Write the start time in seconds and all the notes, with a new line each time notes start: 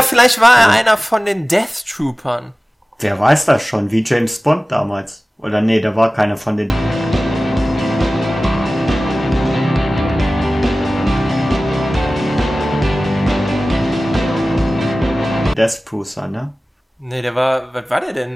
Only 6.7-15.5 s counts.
Already playing: A2
6.70 A1 E3 G3 C4 E4
6.89 G3 C4 E4, closed hi-hat
7.11 A1 A2 E3 G3 C4 E4, kick, snare, closed hi-hat
7.35 C4 E4, closed hi-hat
7.48 A1
7.57 kick, closed hi-hat
7.77 G3 C4 E4, closed hi-hat
7.81 A2
7.99 E3 G3 C4 E4, kick, snare, closed hi-hat
8.14 A1
8.22 G3 C4 E4, closed hi-hat
8.42 C2 C3 E3 G3 C4 D4 E4 G4, kick, closed hi-hat
8.65 G3 C4 D4 E4 G4, closed hi-hat
8.87 C2 C3 E3 G3 C4 D4 E4 G4, kick, snare, closed hi-hat
9.09 C4 E4 G4, closed hi-hat
9.23 C2
9.32 kick, snare
9.44 snare
9.53 C3 G3 C4 D4 E4 G4
9.65 high tom
9.75 E3 G3 C4 D4 E4, kick, mid tom
9.79 G4
9.88 A1
9.96 G3 D4 E4, floor tom
10.10 floor tom
10.19 G1 G2 D3 G3 B3 D4 G4, kick, closed hi-hat
10.41 G3 B3 D4 G4, closed hi-hat
10.62 G1 G2 D3 G3 B3 D4 G4, kick, snare, closed hi-hat
10.85 D4 G4, closed hi-hat
10.97 G2
11.05 C2 C3 E3 G3 C4 D4 E4, kick, closed hi-hat
11.10 G4
11.28 C3 G3 C4 D4 E4 G4, closed hi-hat
11.50 E3 G3 C4 D4 E4 G4, kick, snare, closed hi-hat
11.62 C2
11.72 G3 D4 E4, closed hi-hat
11.94 D2 D3 F#3 A3 C4 D4 F#4 A4, kick, closed hi-hat
12.16 A3 C4 D4 F#4 A4, closed hi-hat
12.38 D2 D3 F#3 A3 C4 D4 F#4 A4, kick, snare, closed hi-hat
12.60 C4 D4 A4, closed hi-hat
12.72 D2
12.82 G1 G2 D3 G3 B3 D4, kick, closed hi-hat
13.04 G2 G3 B3 D4, closed hi-hat
13.26 D3 G3 B3 D4, kick, snare, closed hi-hat
13.38 G#1
13.47 B3 D4, closed hi-hat
13.52 G3
13.70 A1 A2 E3 G3 C4 E4, kick, closed hi-hat
13.82 snare
13.92 G3 C4 E4, closed hi-hat
14.13 A1 A2 E3 G3 C4 E4, kick, snare, closed hi-hat
14.36 C4 E4, closed hi-hat
14.48 A1
14.57 kick, closed hi-hat
14.79 A2 G3 C4 E4, closed hi-hat
15.00 E3 G3 C4 E4, kick, snare, closed hi-hat
15.14 A1
15.23 G3 C4 E4, closed hi-hat
15.44 D2 D3 F#3 A3 D4 E4, kick, closed hi-hat